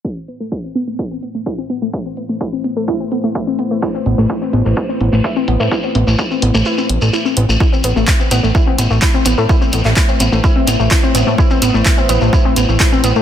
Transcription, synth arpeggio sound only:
X:1
M:4/4
L:1/16
Q:1/4=127
K:Am
V:1 name="Synth arpeggio sound"
E C B, A, E C B, A, E C B, A, E C B, A, | E C B, A, E C B, A, E C B, A, E C B, A, | E C B, A, E C B, A, E C B, A, E C B, A, | E C B, A, E C B, A, E C B, A, E C B, A, |
E C B, A, E C B, A, E C B, A, E C B, A, | E C B, A, E C B, A, E C B, A, E C B, A, | E C B, A, E C B, A, E C B, A, E C B, A, |]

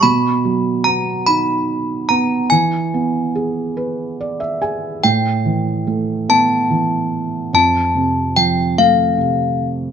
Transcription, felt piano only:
X:1
M:6/8
L:1/16
Q:3/8=48
K:Am
V:1 name="Felt piano"
z12 | z8 d e ^g2 | z12 | z12 |]
V:2 name="Felt piano" clef=bass
B,,2 ^F,2 B,2 ^D4 B,2 | E,2 B,2 ^G2 B4 G2 | A,,2 E,2 A,2 B,2 E,4 | F,,2 C,2 F,2 A,2 C,4 |]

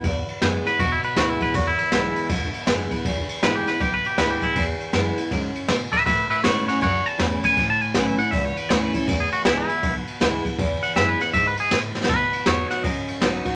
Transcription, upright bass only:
X:1
M:4/4
L:1/8
Q:"Swing" 1/4=159
K:E
V:1 name="Upright bass" clef=bass
E,, z F,, z E,, z =D,, z | E,, z B,,, z E,,, z F,,, z | E,,, z G,,, z B,,, z =D,, z | E,, z F,, z G,, z B,, z |
A,, z G,, z F,, z E,, z | A,,, z B,,, z C,, z =D,, z | E,, z C,, z B,,, z =D,, z | E,, z F,, z G,, z A,, z |
B,, z E,, z3 B,,, z |]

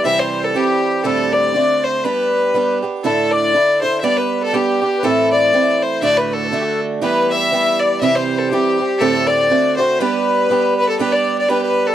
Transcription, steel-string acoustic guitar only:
X:1
M:2/4
L:1/8
Q:"Swing" 1/4=120
K:G
V:1 name="Steel-string acoustic guitar"
[C,E,G,CG]2 [E,G,CG]2 | [D,,A,,D,G,CG]2 [D,A,CF]2 | [G,B,DG]2 [G,B,DG] [B,DG] | [D,,A,,D,DEA]2 [D,DEA] [D,DEA] |
[G,B,DG]2 [G,B,DG] [B,DG] | [A,,E,A,CE]2 [E,A,CE]2 | [D,,A,,D,A,DF]2 [D,A,DF]2 | [E,G,B,G]2 [E,G,B,G]2 |
[C,E,G,CG]2 [E,G,CG] [G,CG] | [D,,A,,D,A,CG]2 [D,A,CF] [D,A,CF] | [G,B,DG]2 [G,B,DG]2 | [G,B,DG]2 [G,B,DG]2 |]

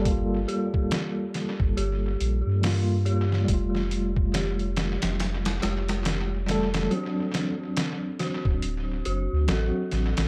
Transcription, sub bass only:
X:1
M:4/4
L:1/16
Q:"Swing 16ths" 1/4=70
K:Gm
V:1 name="Sub bass" clef=bass
G,,,2 z4 z G,,, G,,,2 B,,, G,,4- G,, | F,,,6- F,,, F,,,3 F,,,6 | z6 z D,,, D,,,2 ^F,,, D,, A,,, z A,,, A,,, |]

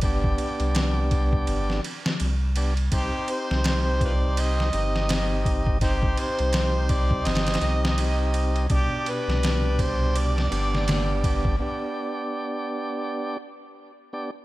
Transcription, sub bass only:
X:1
M:4/4
L:1/16
Q:"Swing 16ths" 1/4=83
K:Cm
V:1 name="Sub bass" clef=bass
G,,,2 z C,,4- C,, G,,,2 z2 C,,4 | C,, z2 C,,6- C,, G,,,6- | G,,,2 z C,,4- C,, G,,,2 C,,6 | C,, z2 C,,6- C,, G,,,6 |
z16 |]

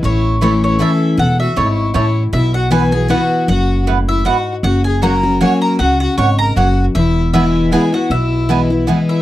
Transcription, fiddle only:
X:1
M:3/4
L:1/16
Q:"Swing" 1/4=156
K:Alyd
V:1 name="Fiddle"
E4 E2 E2 A4 | A2 F2 E4 E3 z | E2 F2 B2 G2 F4 | F4 z2 E2 F3 z |
F2 G2 ^A4 c2 A2 | F2 F2 c2 ^A2 F3 z | E4 E4 G2 F2 | E8 z2 E2 |]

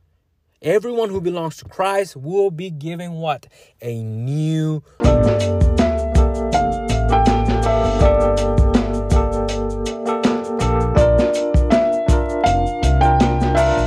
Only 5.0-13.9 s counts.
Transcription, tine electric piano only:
X:1
M:4/4
L:1/16
Q:"Swing 16ths" 1/4=81
K:Gdor
V:1 name="Tine electric piano"
[B,GA]6 [B,GA]4- [B,GA] [B,GA]3 [B,GA]2 | [B,GA]6 [B,GA]4- [B,GA] [B,GA]3 [B,GA]2 | [DFB]6 [DFB]4- [DFB] [DFB]3 [DFB]2 |]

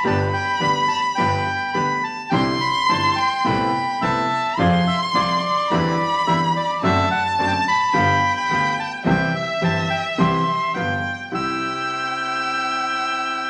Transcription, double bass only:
X:1
M:4/4
L:1/8
Q:1/4=107
K:C
V:1 name="Double bass" clef=bass
G,,, z D,, z G,,, z D,, z | C,, z G,,, z C,, z C,, z | F,, z C,, z E,, z E,, z | ^F,,, z F,,, z G,,, z D,, z |
C,, z G,,, z C,, z G,,, z | C,, z6 z |]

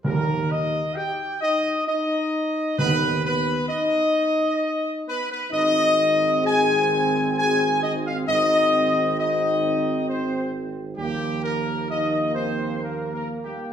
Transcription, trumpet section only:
X:1
M:3/4
L:1/16
Q:1/4=66
K:Ab
V:1 name="Trumpet section"
B2 e2 g2 e2 e4 | =B2 B2 ^d6 B B | e4 a4 a2 e f | e4 e4 c2 z2 |
G2 B2 e2 c2 (3B2 B2 G2 |]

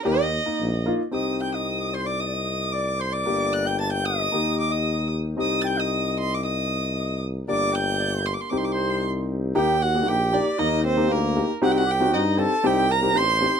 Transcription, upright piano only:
X:1
M:2/4
L:1/16
Q:1/4=115
K:none
V:1 name="Upright piano"
[_B,_EG]2 z [B,E_B] z2 [B,EF] z | [C_EG]8- | [C_EG]8 | [_B,DG]8 |
[_B,_EG]8 | [C_EG]8- | [C_EG]8 | [_B,DG]8 |
[C_EG]8 | [_B,_EG]2 z [B,EG] z2 [B,EG] z | [_B,_E_B]2 z [B,EG] z2 [B,EG] z | [C_EG]2 z [CE^F] z2 [CEG] z |
[C_EG]2 z [CEG] z2 [CEG] z |]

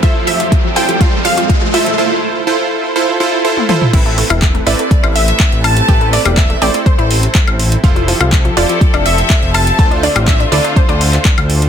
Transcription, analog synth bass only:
X:1
M:4/4
L:1/16
Q:1/4=123
K:Am
V:1 name="Analog synth bass" clef=bass
z16 | z16 | A,,,2 z E,,,2 z A,,, z2 A,,,2 z2 A,,,2 z | A,,,2 z E,,,2 z A,,, z2 A,,,2 z2 A,,,2 z |
F,,,2 z C,,2 z F,,, z2 F,,,2 z2 F,,,2 z | D,,2 z A,,,2 z D,, z2 D,,2 z2 D,,2 z |]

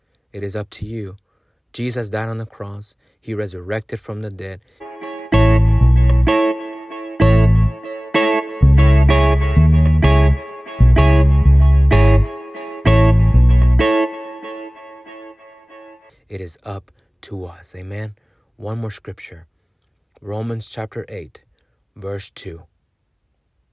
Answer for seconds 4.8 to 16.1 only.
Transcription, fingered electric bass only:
X:1
M:4/4
L:1/16
Q:"Swing 16ths" 1/4=64
K:Alyd
V:1 name="Fingered electric bass" clef=bass
z2 A,,,2 B,,,2 z4 A,,,2 z4 | C,,4 D,,2 C,, z2 B,,, C,,2 C,,2 G,,, z | z2 A,,,2 B,,,2 z8 z2 |]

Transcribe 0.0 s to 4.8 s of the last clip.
It is up to you. Jesus died on the cross. He resurrected from the dead.